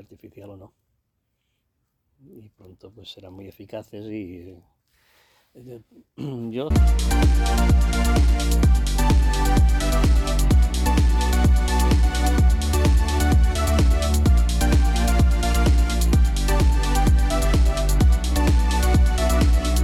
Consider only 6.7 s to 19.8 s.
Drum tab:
HH |xxoxx-oxxxoxxxox|xxoxx-oxxxoxxxox|xxoxxxoxxxoxxxox|xxoxx-oxxxoxxxox|
SH |xx-xxx-xxx-xxx-x|xx-xxx-xxx-xxx-x|xx-xxx-xxx-xxx-x|xx-xxx-xxx-xxx-x|
SD |----o-------o---|----o-------o---|----o-------o---|----o-------o---|
BD |o---o---o---o---|o---o---o---o---|o---o---o---o---|o---o---o---o---|

HH |xxoxx-oxxxoxxxox|xxoxx-oxxxoxxxox|xxoxxxoxxxoxxxox|
SH |xx-xxx-xxx-xxx-x|xx-xxx-xxx-xxx-x|xx-xxx-xxx-xxx-x|
SD |----o-------o---|----o-------o---|----o-------o---|
BD |o---o---o---o---|o---o---o---o---|o---o---o---o---|